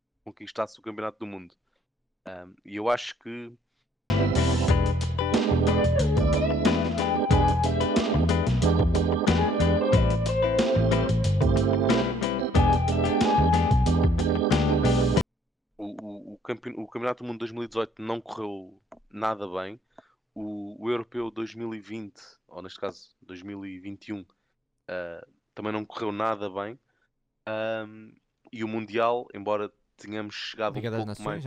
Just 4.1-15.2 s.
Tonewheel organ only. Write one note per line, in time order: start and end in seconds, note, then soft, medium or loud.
4.10 4.34 E5 medium
4.19 4.68 G3 medium
4.19 4.68 B3 medium
4.19 4.69 C4 medium
4.19 4.69 E4 medium
4.35 4.66 A5 medium
5.32 5.84 G#3 medium
5.32 5.85 B3 medium
5.32 5.85 D4 medium
5.32 5.85 G4 medium
6.15 6.76 G#3 medium
6.15 6.76 B3 medium
6.15 6.77 D4 medium
6.15 6.77 E4 medium
7.15 7.24 G#3 medium
7.15 7.25 B3 medium
7.15 7.25 D4 medium
7.15 7.25 G4 medium
7.30 7.51 G#3 medium
7.30 7.51 B3 medium
7.30 7.52 D4 medium
7.30 7.52 G4 medium
7.63 8.24 G#3 medium
7.63 8.24 B3 medium
7.63 8.24 D4 medium
7.63 8.25 G4 medium
8.62 8.83 G#3 medium
8.62 8.83 B3 medium
8.62 8.83 D4 medium
8.62 8.84 G4 loud
8.94 9.25 G#3 medium
8.94 9.25 B3 medium
8.94 9.25 D4 medium
8.94 9.25 G4 medium
9.44 9.93 G#3 medium
9.44 9.93 B3 medium
9.44 9.93 D4 medium
9.44 9.93 G4 medium
10.58 11.09 A3 medium
10.58 11.09 C4 medium
10.58 11.10 E4 medium
10.58 11.10 G4 medium
11.41 12.01 A3 medium
11.41 12.01 C4 medium
11.41 12.02 E4 medium
11.41 12.02 G4 loud
12.39 12.49 B3 medium
12.39 12.49 C4 medium
12.39 12.49 E4 medium
12.39 12.50 G4 medium
12.55 12.76 G#3 medium
12.55 12.76 B3 medium
12.55 12.76 D4 medium
12.55 12.77 G4 medium
12.88 13.48 G#3 medium
12.88 13.49 B3 medium
12.88 13.49 D4 medium
12.88 13.49 G4 medium
13.86 14.07 G#3 medium
13.86 14.07 B3 medium
13.86 14.07 D4 medium
13.86 14.08 G4 medium
14.19 14.49 G#3 medium
14.19 14.49 B3 medium
14.19 14.50 D4 medium
14.19 14.50 G4 loud
14.68 15.16 G#3 medium
14.68 15.17 B3 medium
14.68 15.17 D4 medium
14.68 15.17 G4 medium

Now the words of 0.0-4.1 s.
conquistasse o Campeonato do Mundo. E eu acho que